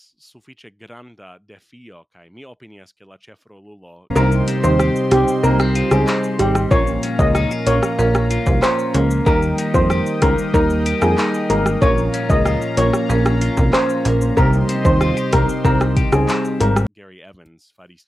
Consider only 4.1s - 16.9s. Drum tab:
HH |--x---x---x---x-|--x---x---x---x-|--x---x---x---x-|--x---x---x---x-|
SH |xxxxxxxxxxxxxxxx|xxxxxxxxxxxxxxxx|xxxxxxxxxxxxxxxx|xxxxxxxxxxxxxxxx|
CP |------------x---|------------x---|------------x---|------------x---|
SD |----r-r--r-r---r|----r--r-r--r---|----r-r----r---r|----r--r-r--r---|
BD |----------------|o--o-------o----|o--o--o-o-------|o--o-------o----|

HH |--x---x---x---x-|
SH |xxxxxxxxxxxxxxxx|
CP |------------x---|
SD |----r-r--r-r---r|
BD |o--o--o-o-o-----|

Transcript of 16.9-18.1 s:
Gary Evans faris